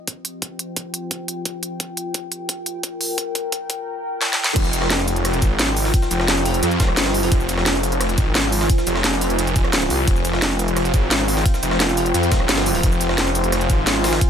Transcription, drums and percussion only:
0.08 kick, closed hi-hat
0.25 closed hi-hat
0.42 kick, closed hi-hat
0.59 closed hi-hat
0.76 kick, closed hi-hat
0.94 closed hi-hat
1.11 kick, closed hi-hat
1.28 closed hi-hat
1.45 kick, closed hi-hat
1.63 closed hi-hat
1.80 kick, closed hi-hat
1.97 closed hi-hat
2.14 kick, closed hi-hat
2.32 closed hi-hat
2.49 kick, closed hi-hat
2.66 closed hi-hat
2.83 kick, closed hi-hat
3.01 open hi-hat
3.18 kick, closed hi-hat
3.35 kick, closed hi-hat
3.52 kick, closed hi-hat
3.70 kick, closed hi-hat
4.21 snare
4.33 snare
4.44 snare
4.56 kick, closed hi-hat, crash, ride
4.64 shaker
4.73 closed hi-hat, ride, shaker
4.82 cross-stick, snare
4.90 snare, closed hi-hat, ride
4.99 cross-stick, shaker
5.08 closed hi-hat, ride, shaker
5.16 closed hi-hat
5.25 cross-stick, closed hi-hat, ride
5.33 closed hi-hat
5.42 kick, closed hi-hat, ride, shaker
5.59 snare, closed hi-hat, ride, shaker
5.77 open hi-hat, ride, shaker
5.85 snare
5.94 kick, closed hi-hat, ride
6.02 snare, shaker
6.11 closed hi-hat, ride, shaker
6.20 cross-stick, snare
6.28 snare, closed hi-hat, ride
6.37 shaker
6.45 closed hi-hat, open hi-hat, shaker
6.54 closed hi-hat
6.63 closed hi-hat, ride
6.71 closed hi-hat
6.80 kick, snare, closed hi-hat, ride, shaker
6.89 cross-stick
6.97 snare, closed hi-hat, open hi-hat, shaker
7.06 snare, ride
7.14 open hi-hat, shaker
7.23 open hi-hat
7.32 kick, closed hi-hat, ride
7.40 shaker
7.49 closed hi-hat, ride, shaker
7.57 cross-stick, snare
7.66 snare, closed hi-hat, ride
7.75 cross-stick, shaker
7.83 closed hi-hat, ride, shaker
7.92 closed hi-hat
8.01 cross-stick, closed hi-hat, ride
8.09 closed hi-hat
8.18 kick, closed hi-hat, ride, shaker
8.35 snare, closed hi-hat, ride, shaker
8.52 open hi-hat, ride, shaker
8.61 snare
8.70 kick, closed hi-hat, ride
8.78 snare, shaker
8.87 closed hi-hat, ride, shaker
8.96 cross-stick, snare
9.04 snare, closed hi-hat, ride
9.13 shaker
9.21 closed hi-hat, open hi-hat, shaker
9.30 closed hi-hat
9.39 closed hi-hat, ride
9.47 closed hi-hat
9.56 kick, closed hi-hat, ride, shaker
9.64 cross-stick, ride
9.73 snare, closed hi-hat, ride, shaker
9.82 closed hi-hat
9.90 open hi-hat, ride, shaker
10.07 kick, closed hi-hat, ride
10.16 shaker
10.25 closed hi-hat, ride, shaker
10.33 cross-stick, snare
10.42 snare, closed hi-hat, ride
10.51 cross-stick, shaker
10.59 closed hi-hat, ride, shaker
10.68 closed hi-hat
10.76 cross-stick, closed hi-hat, ride
10.85 closed hi-hat
10.94 kick, closed hi-hat, ride, shaker
11.11 snare, closed hi-hat, ride, shaker
11.28 open hi-hat, ride, shaker
11.37 snare
11.46 kick, closed hi-hat, ride
11.54 snare, shaker
11.63 closed hi-hat, ride, shaker
11.71 cross-stick, snare
11.80 snare, closed hi-hat, ride
11.89 shaker
11.97 closed hi-hat, open hi-hat, shaker
12.06 closed hi-hat
12.14 closed hi-hat, ride
12.23 closed hi-hat
12.32 kick, snare, closed hi-hat, ride, shaker
12.40 cross-stick
12.49 snare, closed hi-hat, open hi-hat, shaker
12.58 snare, ride
12.66 open hi-hat, shaker
12.75 open hi-hat
12.83 kick, closed hi-hat, ride
12.92 shaker
13.01 closed hi-hat, ride, shaker
13.09 cross-stick, snare
13.18 snare, closed hi-hat, ride
13.27 cross-stick, shaker
13.35 closed hi-hat, ride, shaker
13.44 closed hi-hat
13.52 cross-stick, closed hi-hat, ride
13.61 closed hi-hat
13.70 kick, closed hi-hat, ride, shaker
13.87 snare, closed hi-hat, ride, shaker
14.04 snare, open hi-hat, ride, shaker
14.13 snare, ride
14.21 kick, closed hi-hat, ride

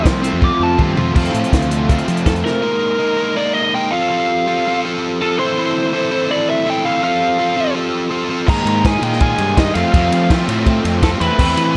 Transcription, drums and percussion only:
0.05 kick, snare, closed hi-hat
0.24 closed hi-hat
0.42 kick, high tom
0.79 kick, mid tom
0.97 floor tom
1.16 kick, crash
1.25 closed hi-hat
1.35 closed hi-hat
1.44 closed hi-hat
1.53 kick, snare, closed hi-hat
1.62 closed hi-hat
1.71 closed hi-hat
1.89 kick, closed hi-hat
1.99 closed hi-hat
2.08 closed hi-hat
2.17 closed hi-hat
2.26 kick, snare, closed hi-hat
2.36 closed hi-hat
2.46 snare
8.48 kick, crash
8.67 ride
8.85 kick, snare, ride
9.03 ride
9.13 snare
9.21 kick, ride
9.38 ride
9.57 kick, snare, ride
9.75 ride
9.94 kick, ride
10.12 ride
10.30 kick, snare, ride
10.49 ride
10.66 kick, ride
10.85 ride
11.03 kick, snare, ride
11.21 ride
11.39 kick, crash
11.57 ride

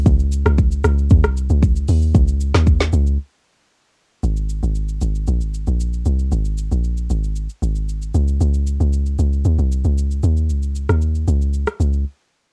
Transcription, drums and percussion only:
0.06 kick, shaker
0.19 shaker
0.32 shaker
0.46 cross-stick, shaker
0.58 kick, shaker
0.71 shaker
0.84 cross-stick, shaker
0.98 shaker
1.10 kick, shaker
1.24 cross-stick, shaker
1.37 shaker
1.49 shaker
1.62 kick, shaker
1.76 shaker
1.88 open hi-hat, shaker
2.02 shaker
2.15 kick, shaker
2.28 shaker
2.40 shaker
2.54 cross-stick, snare, shaker
2.67 kick, shaker
2.80 snare, shaker
2.93 shaker
3.07 shaker
4.23 shaker
4.37 shaker
4.49 shaker
4.63 shaker
4.75 shaker
4.89 shaker
5.01 shaker
5.15 shaker
5.27 shaker
5.41 shaker
5.54 shaker
5.67 shaker
5.80 shaker
5.93 shaker
6.06 shaker
6.19 shaker
6.32 shaker
6.45 shaker
6.58 shaker
6.72 shaker
6.84 shaker
6.97 shaker
7.10 shaker
7.24 shaker
7.36 shaker
7.49 shaker
7.63 shaker
7.75 shaker
7.89 shaker
8.02 shaker
8.14 shaker
8.28 shaker
8.41 shaker
8.54 shaker
8.67 shaker
8.80 shaker
8.93 shaker
9.06 shaker
9.19 shaker
9.33 shaker
9.45 shaker
9.58 shaker
9.72 shaker
9.84 shaker
9.98 shaker
10.11 shaker
10.23 shaker
10.37 shaker
10.49 shaker
10.63 shaker
10.75 shaker
10.89 cross-stick, shaker
11.02 shaker
11.15 shaker
11.28 shaker
11.42 shaker
11.53 shaker
11.67 cross-stick, shaker
11.80 shaker
11.93 shaker

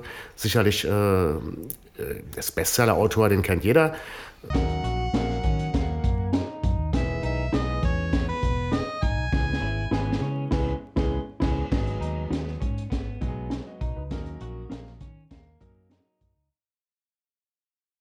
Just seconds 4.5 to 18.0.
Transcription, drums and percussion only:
4.55 kick, snare, closed hi-hat
4.70 closed hi-hat
4.84 closed hi-hat
5.14 snare, closed hi-hat
5.29 snare
5.43 kick, closed hi-hat
5.59 closed hi-hat
5.74 kick, snare, closed hi-hat
6.04 kick, closed hi-hat
6.33 snare, closed hi-hat
6.64 kick, closed hi-hat
6.93 kick, snare, closed hi-hat
7.23 closed hi-hat
7.54 snare, closed hi-hat
7.83 kick, closed hi-hat
8.13 kick, snare, closed hi-hat
8.43 kick, closed hi-hat
8.73 snare, closed hi-hat
9.03 kick, closed hi-hat
9.32 kick, snare
9.53 snare
9.93 snare
10.13 snare
10.52 kick, snare, crash
10.97 kick, snare
11.42 kick, snare, crash
11.72 kick, snare, crash
11.87 closed hi-hat
12.02 closed hi-hat
12.33 snare, closed hi-hat
12.48 snare
12.62 kick, closed hi-hat
12.78 closed hi-hat
12.92 kick, snare, closed hi-hat
13.22 kick, closed hi-hat
13.51 snare, closed hi-hat
13.81 kick, closed hi-hat
14.11 kick, snare, closed hi-hat
14.26 closed hi-hat
14.41 closed hi-hat
14.71 snare, closed hi-hat
14.87 snare
15.00 kick, closed hi-hat
15.31 kick, snare, closed hi-hat
15.61 kick, closed hi-hat
15.91 snare, closed hi-hat
16.21 kick, closed hi-hat

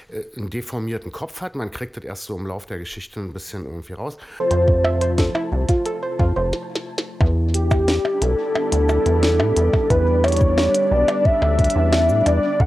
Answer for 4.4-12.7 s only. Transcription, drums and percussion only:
4.51 closed hi-hat
4.68 kick
4.84 percussion blips
5.01 closed hi-hat
5.18 kick, snare, closed hi-hat
5.35 percussion blips
5.69 kick, closed hi-hat
5.86 closed hi-hat
6.19 kick
6.53 snare
6.75 snare
6.98 snare
7.21 kick, percussion blips
7.54 closed hi-hat
7.71 kick, percussion blips, shaker
7.88 snare, closed hi-hat
8.05 percussion blips
8.22 closed hi-hat
8.55 percussion blips
8.72 closed hi-hat
8.89 percussion blips, shaker
9.06 closed hi-hat
9.23 snare
9.40 percussion blips
9.57 closed hi-hat
9.73 kick, percussion blips
9.90 kick, closed hi-hat
10.24 closed hi-hat, percussion blips
10.28 closed hi-hat
10.32 closed hi-hat
10.37 closed hi-hat
10.41 kick, shaker
10.58 snare, percussion blips
10.75 closed hi-hat
11.08 closed hi-hat, percussion blips
11.25 kick
11.42 percussion blips
11.59 kick, closed hi-hat
11.64 closed hi-hat
11.70 closed hi-hat
11.93 snare, closed hi-hat, percussion blips
12.09 shaker
12.26 closed hi-hat, percussion blips
12.60 kick

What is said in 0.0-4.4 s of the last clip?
einen deformierten Kopf hat. Man kriegt das erst so im Lauf der Geschichte ein bisschen irgendwie raus.